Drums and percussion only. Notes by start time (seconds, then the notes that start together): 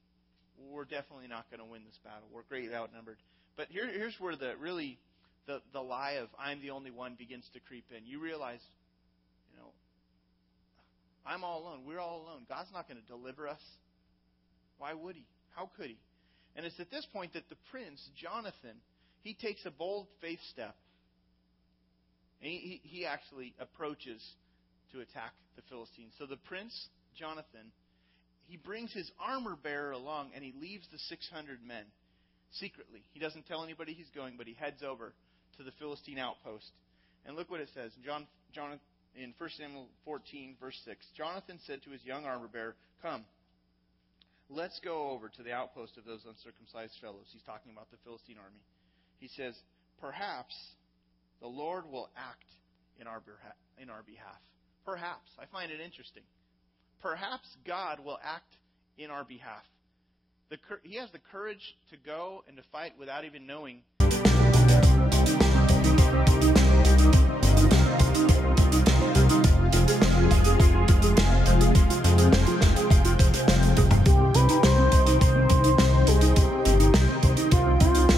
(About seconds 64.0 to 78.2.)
64.11 closed hi-hat
64.25 snare, closed hi-hat
64.54 closed hi-hat
64.68 closed hi-hat
64.83 kick, closed hi-hat
65.12 closed hi-hat
65.26 closed hi-hat
65.40 snare, closed hi-hat
65.69 kick, closed hi-hat
65.84 closed hi-hat
65.98 kick, closed hi-hat
66.27 kick, closed hi-hat
66.42 closed hi-hat
66.56 snare, closed hi-hat
66.85 closed hi-hat
66.98 closed hi-hat
67.13 kick, closed hi-hat
67.43 closed hi-hat
67.57 closed hi-hat
67.71 snare, closed hi-hat
67.99 kick, closed hi-hat
68.15 closed hi-hat
68.29 kick, closed hi-hat
68.57 kick, closed hi-hat
68.72 closed hi-hat
68.86 snare, closed hi-hat
69.15 closed hi-hat
69.29 closed hi-hat
69.44 kick, closed hi-hat
69.72 closed hi-hat
69.88 closed hi-hat
70.02 snare, closed hi-hat
70.31 kick, closed hi-hat
70.44 closed hi-hat
70.60 kick, closed hi-hat
70.88 kick, closed hi-hat
71.02 closed hi-hat
71.17 snare, closed hi-hat
71.46 closed hi-hat
71.61 closed hi-hat
71.75 kick, closed hi-hat
71.90 closed hi-hat
72.04 closed hi-hat
72.18 closed hi-hat
72.33 snare, closed hi-hat
72.46 closed hi-hat
72.61 kick, snare, closed hi-hat
72.76 closed hi-hat
72.90 kick, closed hi-hat
73.05 closed hi-hat
73.19 kick, closed hi-hat
73.34 closed hi-hat
73.48 snare, closed hi-hat
73.63 closed hi-hat
73.77 kick, closed hi-hat, high tom
73.91 closed hi-hat, mid tom
74.06 kick, closed hi-hat
74.34 closed hi-hat
74.49 closed hi-hat
74.63 snare, closed hi-hat
74.92 kick, closed hi-hat
75.06 closed hi-hat
75.21 kick, closed hi-hat
75.50 kick, closed hi-hat
75.64 closed hi-hat
75.78 snare, closed hi-hat
76.07 closed hi-hat
76.21 closed hi-hat
76.36 kick, closed hi-hat
76.65 closed hi-hat
76.80 closed hi-hat
76.94 snare, closed hi-hat
77.23 kick, closed hi-hat
77.37 closed hi-hat
77.51 kick, closed hi-hat
77.80 kick, closed hi-hat
77.95 closed hi-hat
78.09 snare, closed hi-hat